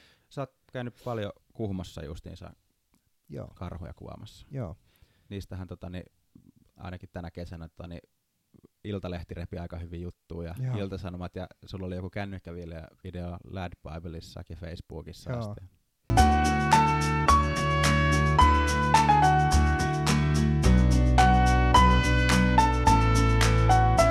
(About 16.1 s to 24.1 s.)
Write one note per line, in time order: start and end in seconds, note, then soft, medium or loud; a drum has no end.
16.17 17.25 D2 loud
16.17 16.45 D3 medium
16.17 16.46 A3 loud
16.17 16.45 E4 loud
16.17 16.44 F#4 loud
16.17 16.70 F#4 medium
16.17 16.75 F#5 medium
16.17 shaker loud
16.31 shaker soft
16.45 16.72 A3 soft
16.45 16.73 E4 medium
16.45 16.73 F#4 medium
16.45 shaker medium
16.60 shaker soft
16.73 17.29 D3 medium
16.73 17.28 A3 medium
16.73 17.29 E4 medium
16.73 17.31 F#4 medium
16.73 17.25 A4 medium
16.73 17.31 A5 loud
16.73 clap medium
16.73 shaker loud
16.87 shaker soft
17.01 shaker medium
17.28 17.55 D2 loud
17.28 17.57 D3 medium
17.28 17.57 A3 medium
17.28 17.58 E4 medium
17.28 17.57 F#4 medium
17.28 18.36 C#5 loud
17.28 18.44 C#6 loud
17.28 shaker loud
17.43 shaker soft
17.56 18.36 D2 loud
17.56 17.84 A3 soft
17.56 17.84 E4 medium
17.56 17.84 F#4 medium
17.56 shaker medium
17.70 shaker soft
17.84 18.12 D3 medium
17.84 18.13 A3 medium
17.84 18.12 E4 medium
17.84 18.11 F#4 medium
17.84 clap medium
17.84 shaker loud
18.12 18.40 A3 medium
18.12 18.40 E4 medium
18.12 18.41 F#4 medium
18.12 shaker medium
18.26 shaker soft
18.39 19.48 D2 loud
18.39 18.69 D3 medium
18.39 18.69 A3 medium
18.39 18.68 E4 medium
18.39 18.67 F#4 loud
18.39 18.91 B4 medium
18.39 18.97 B5 loud
18.39 shaker medium
18.54 shaker soft
18.68 18.96 A3 soft
18.68 18.97 E4 medium
18.68 18.97 F#4 medium
18.68 shaker medium
18.82 shaker soft
18.94 19.51 D3 medium
18.94 19.52 A3 medium
18.94 19.07 A4 medium
18.94 19.10 A5 loud
18.94 clap medium
18.94 shaker medium
18.98 19.53 E4 medium
18.98 19.54 F#4 medium
19.08 19.21 G#4 medium
19.08 19.22 G#5 medium
19.08 shaker soft
19.22 20.31 F#4 medium
19.22 20.31 F#5 medium
19.22 shaker medium
19.39 shaker soft
19.52 19.78 D2 loud
19.52 19.80 D3 medium
19.52 19.81 A3 medium
19.52 19.80 E4 medium
19.52 19.79 F#4 medium
19.52 shaker medium
19.66 shaker soft
19.79 20.59 D2 loud
19.79 20.07 A3 soft
19.79 20.08 E4 medium
19.79 20.08 F#4 medium
19.79 shaker medium
19.93 shaker soft
20.07 20.36 D3 medium
20.07 20.36 A3 loud
20.07 20.35 E4 loud
20.07 20.35 F#4 loud
20.07 clap medium
20.07 shaker loud
20.35 20.64 A3 medium
20.35 20.64 E4 medium
20.35 20.64 F#4 medium
20.35 shaker medium
20.63 21.71 B1 loud
20.63 20.92 B2 medium
20.63 20.92 F#3 loud
20.63 20.92 B3 loud
20.63 20.92 D4 loud
20.63 20.91 F#4 loud
20.63 shaker medium
20.77 shaker soft
20.91 21.19 B3 medium
20.91 21.19 D4 medium
20.91 21.20 F#4 medium
20.91 shaker medium
21.06 shaker soft
21.18 21.75 B2 medium
21.18 21.75 F#3 medium
21.18 21.76 B3 medium
21.18 21.76 D4 medium
21.18 21.71 F#4 medium
21.18 21.76 F#4 medium
21.18 21.76 F#5 loud
21.18 clap medium
21.18 shaker medium
21.34 shaker soft
21.47 shaker medium
21.74 22.02 B1 loud
21.74 22.03 F#3 medium
21.74 22.04 B3 medium
21.74 22.03 D4 medium
21.74 22.02 F#4 medium
21.74 22.54 B4 loud
21.74 22.54 B5 loud
21.74 shaker loud
21.90 shaker soft
22.03 22.83 B1 medium
22.03 22.30 B3 soft
22.03 22.30 D4 medium
22.03 22.31 F#4 medium
22.03 shaker medium
22.18 shaker soft
22.30 22.59 B2 medium
22.30 22.59 F#3 medium
22.30 22.59 B3 medium
22.30 22.59 D4 loud
22.30 22.58 F#4 medium
22.30 clap loud
22.30 shaker loud
22.57 22.87 B3 medium
22.57 22.87 D4 medium
22.57 22.87 F#4 medium
22.57 22.84 A4 medium
22.57 22.84 A5 medium
22.57 shaker medium
22.73 shaker soft
22.86 23.94 A1 loud
22.86 23.15 A2 medium
22.86 23.15 E3 medium
22.86 23.15 B3 medium
22.86 23.16 C#4 loud
22.86 23.14 E4 loud
22.86 23.66 A4 loud
22.86 23.66 A5 medium
22.86 shaker medium
23.01 shaker soft
23.15 23.43 B3 soft
23.15 23.43 C#4 medium
23.15 23.43 E4 medium
23.15 shaker medium
23.29 shaker soft
23.42 23.99 A2 medium
23.42 23.97 E3 medium
23.42 23.98 B3 medium
23.42 23.99 C#4 medium
23.42 24.00 E4 loud
23.42 clap loud
23.42 shaker loud
23.58 shaker soft
23.69 23.96 F#4 medium
23.69 23.99 F#5 medium
23.69 shaker medium
23.98 24.11 A1 loud
23.98 24.11 E3 medium
23.98 24.11 B3 medium
23.98 24.11 C#4 medium
23.98 24.11 E4 medium
23.98 24.11 E5 medium
23.98 shaker loud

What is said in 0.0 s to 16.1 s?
Sä oot käynyt paljon Kuhmossa justiinsa Joo, karhuja kuvaamassa. joo. Niistähän tota, niin, ainakin tänä kesänä tota, niin, Iltalehti repi aika hyvin juttuja ja Joo. Iltasanomat ja sulla oli joku kännykkävideo Lad Bibleissakin Facebookissa Joo. asti.